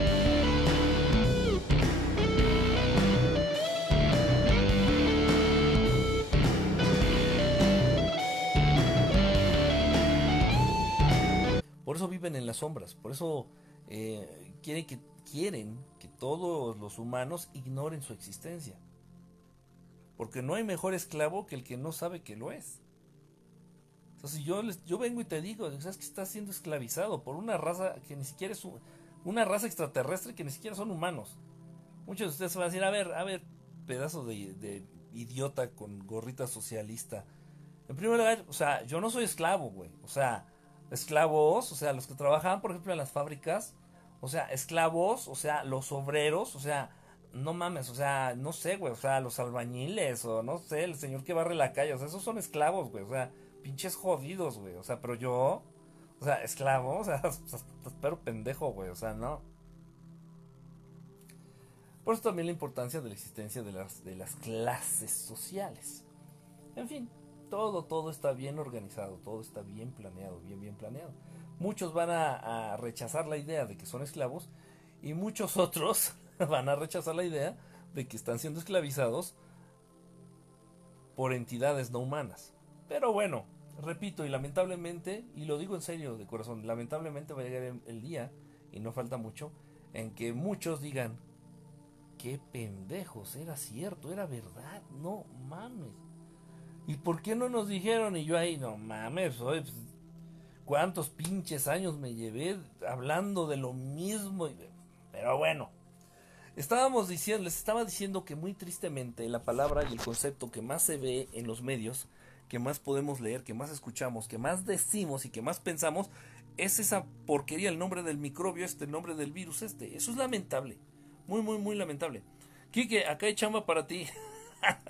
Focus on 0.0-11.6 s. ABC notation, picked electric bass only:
X:1
M:4/4
L:1/16
Q:"Swing" 1/4=103
K:Bm
V:1 name="Picked electric bass" clef=bass
G,,, D,,,6 A,,, B,,,,2 z D,,, B,,,,2 B,,,,2 | B,,,,4 G,,, B,,,,2 z3 D,,,2 B,,,, B,,,, G,,,2- | G,,, D,,,6 A,,, B,,,,2 z D,,, B,,,,2 B,,,,2 | B,,,,4 G,,, B,,,,2 z3 D,,,2 B,,,, B,,,, G,,,2- |
G,,, D,,,6 A,,, B,,,,2 z D,,, B,,,,2 B,,,,2 |]